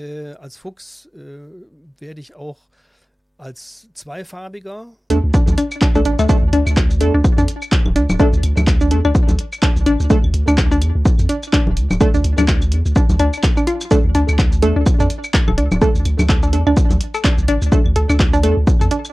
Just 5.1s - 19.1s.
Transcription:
5.10 E2 A3 D4 A4, closed hi-hat
5.24 D2
5.34 D4, kick, shaker
5.48 D2, closed hi-hat, low conga, shaker
5.58 D4, closed hi-hat, claves
5.71 claves, shaker
5.81 D4, kick, clap, shaker
5.95 C2 A3 D4 A4, shaker
6.05 A1 D4, closed hi-hat
6.19 D2 A3, claves, shaker
6.29 A3 D4 A4, kick, shaker
6.43 D2
6.53 D2 D4, closed hi-hat
6.67 D2, claves, shaker
6.77 kick, clap, shaker
6.91 shaker
7.00 E2 A3 D4 A4, closed hi-hat
7.14 D2 D4
7.24 kick, claves, shaker
7.38 F2 D4, closed hi-hat, shaker
7.48 closed hi-hat
7.62 claves, shaker
7.72 kick, clap, shaker
7.86 D1, low conga, claves
7.96 D2 D4, closed hi-hat
8.09 D1, low conga, claves, shaker
8.20 A3 D4 A4, kick, shaker
8.33 D2, shaker
8.43 D2, closed hi-hat, claves
8.57 D2, low conga, claves, shaker
8.67 kick, clap, shaker
8.81 D4, shaker
8.91 E2 A3 D4 A4, closed hi-hat
9.05 D2 D4, claves
9.15 kick, shaker
9.29 D2, closed hi-hat, low conga, shaker
9.39 closed hi-hat
9.52 claves, shaker
9.62 D4, kick, clap, claves, shaker
9.76 C2, shaker
9.86 A1 D4, closed hi-hat
10.00 D2, shaker
10.10 A3 D4 A4, kick, shaker
10.24 D2, claves
10.34 D2, closed hi-hat
10.48 D2 D4, claves, shaker
10.58 kick, clap, shaker
10.71 D4, shaker
10.81 E2, closed hi-hat, claves
10.95 D2
11.05 kick, shaker
11.19 F2, closed hi-hat, shaker
11.29 D4, closed hi-hat
11.43 claves, shaker
11.53 D4, kick, clap, shaker
11.67 D1, low conga
11.77 D2, closed hi-hat
11.90 D1, low conga, claves, shaker
12.01 A3 D4 A4, kick, claves, shaker
12.14 D2 D4, shaker
12.24 D2, closed hi-hat
12.38 D2 D4, closed hi-hat, low conga, claves, shaker
12.48 kick, clap, shaker
12.62 claves, shaker
12.72 E2, closed hi-hat
12.86 D2, shaker
12.96 D4, kick, shaker
13.09 D2, closed hi-hat, low conga, shaker
13.19 D2 D4, closed hi-hat, claves
13.33 claves, shaker
13.43 kick, clap, shaker
13.57 D4, claves, shaker
13.67 F4, closed hi-hat
13.81 claves, shaker
13.91 A3 D4 A4, kick, shaker
14.05 D2
14.15 D2 D4, closed hi-hat
14.28 D2, claves, shaker
14.39 kick, clap, shaker
14.52 shaker
14.62 E2 A3 D4 A4, closed hi-hat
14.76 D2 D4
14.86 kick, claves, shaker
15.00 F2 D4, closed hi-hat, shaker
15.10 closed hi-hat
15.24 claves, shaker
15.34 kick, clap, shaker
15.48 D1 A4, low conga, claves
15.58 D2 D4, closed hi-hat
15.71 D1, low conga, claves, shaker
15.82 A3 D4 A4, kick, shaker
15.95 D2, shaker
16.05 D2, closed hi-hat, claves
16.19 D2, low conga, claves, shaker
16.29 A4, kick, clap, shaker
16.43 D4, shaker
16.53 E2 A3 D4 A4, closed hi-hat
16.67 D2 D4, claves
16.77 kick, shaker
16.90 D2, closed hi-hat, low conga, shaker
17.01 closed hi-hat
17.14 A4, claves, shaker
17.24 D4, kick, clap, claves, shaker
17.38 C2, shaker
17.48 A1 D4, closed hi-hat
17.62 D2, shaker
17.72 A3 D4 A4, kick, shaker
17.86 D2, claves
17.96 D2 A4, closed hi-hat
18.09 D2 D4, claves, shaker
18.20 kick, clap, shaker
18.33 D4, shaker
18.43 E2 A3 D4 A4, closed hi-hat, claves
18.57 D2
18.67 kick, shaker
18.81 F2 A4, closed hi-hat, shaker
18.91 D4, closed hi-hat
19.05 claves, shaker

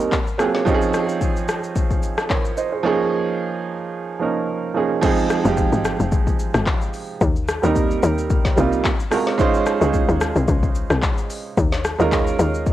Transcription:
Already playing: D#2 G3 A#3 C4 D#4 A#4
0.00 shaker
0.12 kick, clap, shaker
0.27 shaker
0.38 F#3 A#3 C4 F4 G#4, cross-stick, shaker
0.54 snare
0.65 F3 C4 C#4 D#4 G4, kick, shaker
0.74 G#4
0.81 shaker
0.94 cross-stick, shaker
1.09 shaker
1.21 kick, shaker
1.36 shaker
1.48 cross-stick, shaker
1.63 shaker
1.76 kick, shaker
1.90 kick, shaker
2.03 shaker
2.18 cross-stick, shaker
2.30 A#4 C#5, kick, clap, shaker
2.45 shaker
2.57 C5 D#5, shaker
2.72 G#4 C5
2.83 F3 A#3 C#4 D#4 G#4
4.19 F3 A#3 C#4 D#4 A#4
4.74 F3 A#3 C#4 D#4 G#4
5.01 F3 G#3 C4 D#4 G#4, kick, crash, shaker
5.18 shaker
5.30 cross-stick, shaker
5.44 F1 F3 G#3 C4 D#4 G4, shaker
5.57 kick, shaker
5.72 G#1, shaker
5.85 cross-stick, shaker
6.00 F1, shaker
6.12 A#1, kick, shaker
6.27 kick, shaker
6.39 shaker
6.54 G#1, cross-stick, shaker
6.66 kick, clap, shaker
6.81 shaker
6.94 open hi-hat, shaker
7.21 D#2, kick, shaker
7.36 shaker
7.48 cross-stick, shaker
7.62 D#2 G3 A#3 C4 D#4 A#4, shaker
7.76 kick, shaker
7.91 shaker
8.03 D#2, shaker
8.18 shaker
8.30 kick, shaker
8.45 kick, snare, shaker
8.56 C2 G3 A#3 C4 D#4 F4, shaker
8.72 shaker
8.85 kick, clap, shaker
9.00 shaker
9.11 G#3 C4 F4 F#4 A#4, cross-stick, open hi-hat, shaker
9.27 snare
9.38 G#3 C#4 D#4 F4 C5, kick, shaker
9.54 shaker
9.66 cross-stick, shaker
9.80 C#2 G#3 C#4 D#4 F4 G#4, shaker
9.94 kick, shaker
10.09 D#2, shaker
10.21 cross-stick, shaker
10.36 C2, shaker
10.48 C#2, kick, shaker
10.63 kick, shaker
10.75 shaker
10.90 C2, cross-stick, shaker
11.03 kick, clap, shaker
11.18 shaker
11.30 open hi-hat, shaker
11.57 D#2, kick, shaker
11.72 snare, shaker
11.84 cross-stick, shaker
11.98 D#2 G#3 C#4 D#4 F4 A#4, shaker
12.12 kick, clap, shaker
12.27 shaker
12.39 D#2, shaker
12.54 shaker
12.66 kick, shaker

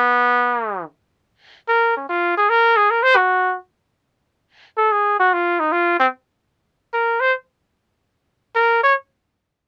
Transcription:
Already playing: B3
1.68 A#4
1.97 C#4
2.09 F4
2.37 G#4
2.50 A#4
2.76 G#4
2.91 A#4
3.03 C5
3.16 F#4
4.77 A4
4.92 G#4
5.20 F#4
5.33 F4
5.60 D#4
5.72 F4
6.00 C4
6.93 A#4
7.20 C5
8.55 A#4
8.83 C#5

